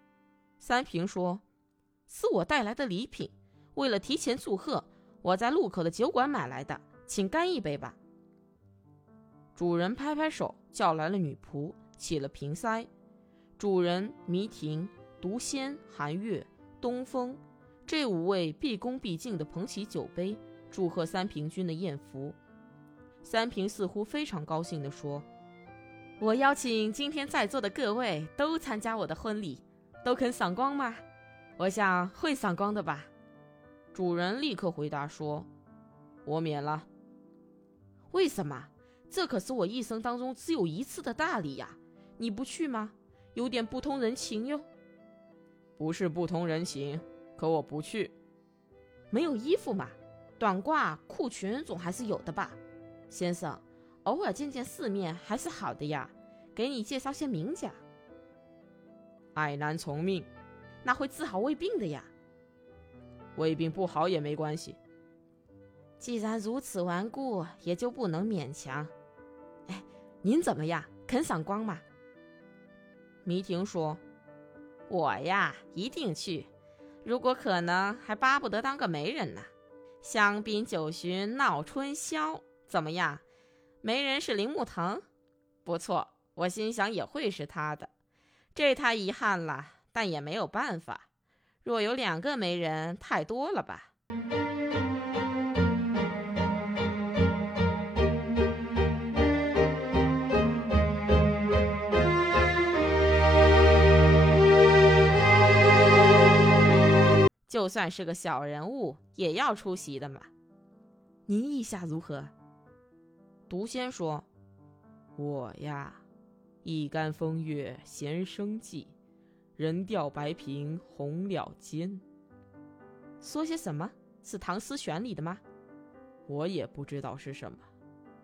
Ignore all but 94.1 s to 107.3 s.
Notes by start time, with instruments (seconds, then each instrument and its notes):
Already playing: cello section A#3
94.30 double bass section G2, cello section D4, violin section A#4 D5
94.34 viola section A#4
94.71 double bass section G2, cello section C4, violin section A#4 D5, viola section A#4
95.13 double bass section G2, violin section A#4 D5, viola section A#4
95.54 double bass section F2, cello section A#3, violin section A#4 D5, viola section A#4
95.95 double bass section F2, cello section G#3, violin section A#4 D5, viola section A#4
96.36 double bass section F2, violin section A#4 D5, viola section A#4
96.76 double bass section F2, violin section A#4 D5, viola section A#4
97.15 double bass section F2, violin section A#4 D5
97.20 viola section A#4
97.55 double bass section F2, violin section A#4 D5, viola section A#4
97.96 double bass section D#2, cello section A#3, viola section G4, violin section A#4 D#5
98.36 double bass section D#2, viola section G4, violin section A#4 D#5
98.76 double bass section D#2, viola section G4, violin section A#4 D#5
99.16 double bass section D#2, cello section D4, viola section G4, violin section A#4 D#5
99.54 double bass section D#2, cello section C4, viola section G4, violin section A#4 D#5
99.93 double bass section D#2, viola section G4, violin section A#4 D#5
100.31 double bass section D#2, cello section A#3, viola section G#4, violin section C5 D#5
100.70 double bass section D#2, cello section G#3, viola section G#4, violin section C5 D#5
101.07 double bass section D#2, viola section G#4, violin section C5 D#5
101.49 double bass section D#2, viola section G#4, violin section C5 D#5
101.91 double bass section D#2, cello section F4, viola section G#4, violin section C5 D#5
102.32 double bass section D#2, viola section G#4, violin section C5 D#5
102.73 double bass section D#2, cello section D#4, viola section G4, violin section A#4 D#5
104.34 viola section G4, cello section G4, violin section A#4 D#5
105.12 double bass section G#1, viola section G4, cello section G#4, violin section C5 D#5
106.69 cello section D#4, viola section G4, violin section C5 D#5